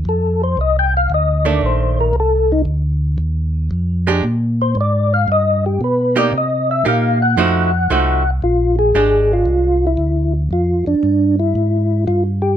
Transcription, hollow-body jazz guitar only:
X:1
M:4/4
L:1/8
Q:"Swing" 1/4=115
K:Bbmix
V:1 name="Hollow-body jazz guitar"
z4 z [E,=A,D]3 | z6 z [A,DG] | z6 z [B,EG] | z2 [B,EG] z [F,=A,E_G] z [F,A,EG] z |
z2 [A,DG]3 z3 | z8 |]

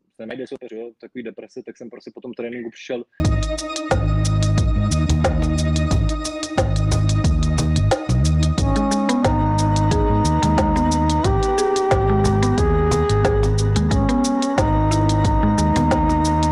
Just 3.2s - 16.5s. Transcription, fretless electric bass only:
X:1
M:4/4
L:1/16
Q:"Swing 16ths" 1/4=90
K:G#m
V:1 name="Fretless electric bass" clef=bass
G,,, z3 G,,,4- G,,, G,, D,, D,,4- D,, | G,,, z3 G,,,4 D,,3 G,,, z B,,, D,, z | G,,, z3 G,,,4- G,,, G,, D,, D,,4- D,, | G,,, z3 G,,,4 D,,3 G,,,4 D,, |
G,,, z3 G,,,4- G,,, G,, D,, D,,4- D,, |]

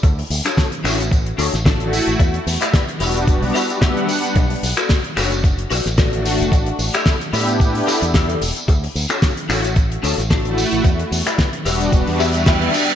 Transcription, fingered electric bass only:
X:1
M:4/4
L:1/16
Q:"Swing 16ths" 1/4=111
K:Edor
V:1 name="Fingered electric bass" clef=bass
D,, z D,, z3 A,,,3 z D,, A,,,3 z A,,, | E,, z E,, z3 E,,,3 B,,, z6 | B,,, z B,,, z3 F,,,3 z B,,, A,,,4 F,,, | A,,, z A,,, z3 A,,3 z2 E,,2 z E,,, z |
D,, z D,, z3 A,,,3 z D,, A,,,3 z A,,, | E,, z E,, z3 E,,,2 E,,, E,,4 z3 |]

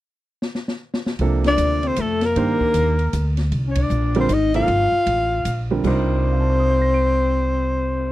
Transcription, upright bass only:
X:1
M:3/4
L:1/8
Q:"Swing" 1/4=155
K:Cdor
V:1 name="Upright bass" clef=bass
z6 | C,,2 D,,2 F,,2 | G,, z E,,2 D,,2 | C,,2 B,,,2 _A,,,2 |
G,,, z A,,,2 B,,,2 | C,,6- | C,,6 |]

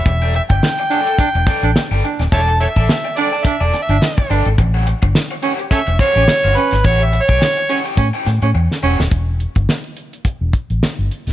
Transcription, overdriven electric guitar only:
X:1
M:4/4
L:1/16
Q:"Swing 16ths" 1/4=106
K:Edor
V:1 name="Overdriven electric guitar"
z [Adg] z4 [Adg] z3 [Adg] z2 [Adg] z2 | [Adg] z2 [Ada] z2 [Adg] [Ada] z [Ada] z4 [Adg] z | z [Gcf] z4 [Gcf] z3 [Gcf] z2 [Gcf] z2 | [Gcf] z2 [Gcg] z2 [Gcf] [Gcg] z [Gcg] z4 [Gcf] z |
z16 |]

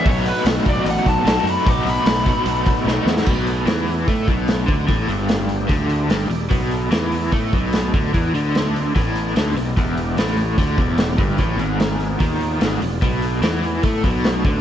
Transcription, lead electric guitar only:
X:1
M:4/4
L:1/8
Q:1/4=148
K:E
V:1 name="Lead electric guitar"
c B z =d f a2 b | =d' b6 z | z8 | z8 |
z8 | z8 | z8 | z8 |
z8 |]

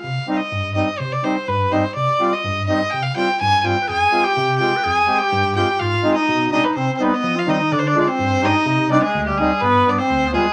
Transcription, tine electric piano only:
X:1
M:2/4
L:1/8
Q:1/4=125
K:Cm
V:1 name="Tine electric piano" clef=bass
C, z G,,2 | C, z G,,2 | C, z G,,2 | C, z G,,2 |
F,, z C,2 | F,, z G,,2 | A,, z =B,,2 | C, z F, E, |
D,2 G,,2 | C,2 D,,2 | G,,2 D,,2 |]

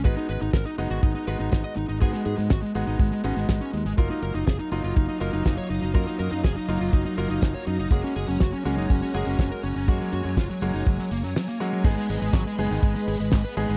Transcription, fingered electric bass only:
X:1
M:4/4
L:1/16
Q:1/4=122
K:Abdor
V:1 name="Fingered electric bass" clef=bass
A,,, z A,,, A,,, A,,, z G,,, A,,, A,,, z A,,, A,,, A,,, z A,,, A,,, | A,, z A,, A,, A,,, z A,,, A,,, A,,, z A,,, A,,, A,,, z E,, A,,, | G,,, z G,,, G,,, G,,, z G,,, G,,, G,,, z G,,, G,,, G,,, z G,,, z | G,, z G,, G,, G,,, z G,,, G,,, G,,, z G,,, G,,, G,,, z G,, G,,, |
G,,, z G,,, G,,, G,,, z D,, G,,, G,,, z G,,, G,,, G,,, z G,,, G,,, | G,, z G,, G,, G,,, z G,,, G,,, G,,, z G,,, G,, z4 | A,,, z A,,, A,,, A,,, z G,,, A,,, A,,, z A,,, A,,, A,,, z A,,, A,,, |]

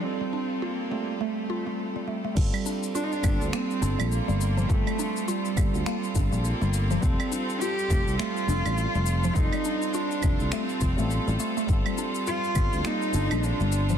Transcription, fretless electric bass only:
X:1
M:4/4
L:1/16
Q:"Swing 16ths" 1/4=103
K:Gm
V:1 name="Fretless electric bass" clef=bass
z16 | G,,, z4 z G,,, D,, z2 G,,, B,,, z G,,,3 | G,,, z4 z G,,, D,, z2 G,,, B,,, z G,,,3 | F,,, z4 z F,,, C,, z2 F,,, A,,, z F,,,3 |
F,,, z4 z F,,, C,, z2 F,,, A,,, z A,,, z2 | G,,, z4 z G,,, D,, z2 G,,, B,,, z G,,,3 |]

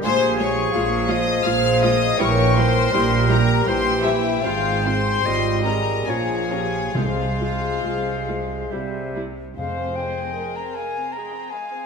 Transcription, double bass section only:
X:1
M:3/4
L:1/8
Q:1/4=76
K:Fm
V:1 name="Double bass section" clef=bass
B,,,2 B,,,2 B,,,2 | B,,,2 B,,,2 B,,,2 | A,,,2 A,,,2 B,,,2 | C,,2 C,,2 C,,2 |
F,,,2 z4 |]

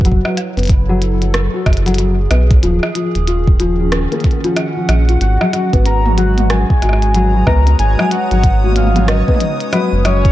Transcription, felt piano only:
X:1
M:4/4
L:1/16
Q:"Swing 16ths" 1/4=93
K:Abm
V:1 name="Felt piano" clef=bass
G, G, z C z G, z G, z G z G, G, z C z | =F, z F, z =F z F, F, z B, z F, z F, z F | z G, G, C C z G, z G, z G z G, G, C C | z G, z G, z G z G, G, C C z G, z G, z |]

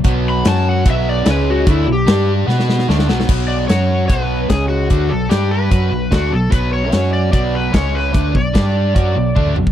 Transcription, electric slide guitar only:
X:1
M:4/4
L:1/8
Q:1/4=148
K:Bm
V:1 name="Electric slide guitar"
z b a f e d B F | E G2 z4 z | z d c2 B2 ^G F- | F A G B3 F A |
B c2 d d B c B- | B d6 z |]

